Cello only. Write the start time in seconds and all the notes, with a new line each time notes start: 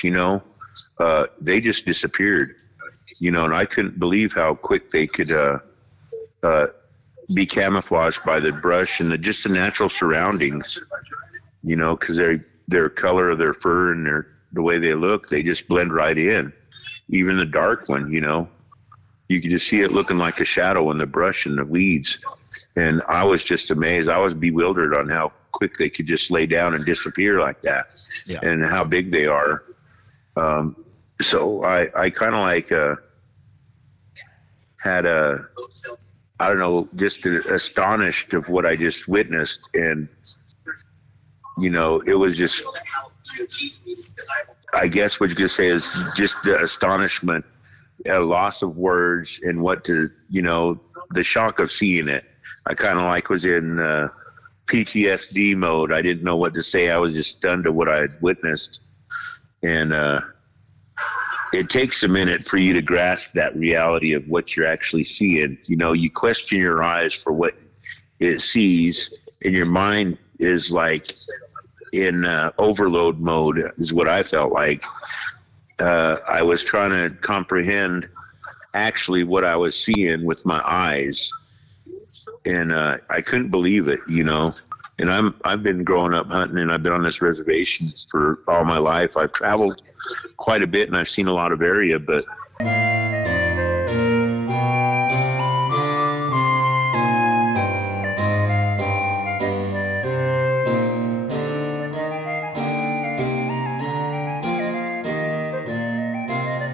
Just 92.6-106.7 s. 92.64 A2
93.26 F2
93.88 A#2
94.48 B2
95.09 C3
95.70 D3
96.31 C3
96.94 A#2
97.55 G2
98.16 G#2
98.79 G2
99.41 G2
100.04 C3
100.68 A#2
101.31 D3
101.94 D#3
102.56 D3
103.18 C3
103.80 D3
104.43 F3
105.06 D#3
105.68 A#2
106.28 C3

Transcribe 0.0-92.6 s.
you know, uh, they just disappeared, you know. And I couldn't believe how quick they could uh, uh, be camouflaged by the brush and the, just the natural surroundings, you know, because their their color of their fur and their the way they look, they just blend right in even the dark one, you know, you could just see it looking like a shadow in the brush and the weeds. And I was just amazed. I was bewildered on how quick they could just lay down and disappear like that yeah. and how big they are. Um, so I, I kind of like, uh, had a, I don't know, just astonished of what I just witnessed. And, you know, it was just I guess what you could say is just the astonishment, a loss of words, and what to, you know, the shock of seeing it. I kind of like was in uh, PTSD mode. I didn't know what to say. I was just stunned at what I had witnessed. And uh, it takes a minute for you to grasp that reality of what you're actually seeing. You know, you question your eyes for what it sees, and your mind is like in uh, overload mode, is what I felt like. Uh, I was trying to comprehend actually what I was seeing with my eyes, and uh, I couldn't believe it, you know. And I'm I've been growing up hunting, and I've been on this reservation for all my life. I've traveled quite a bit, and I've seen a lot of area, but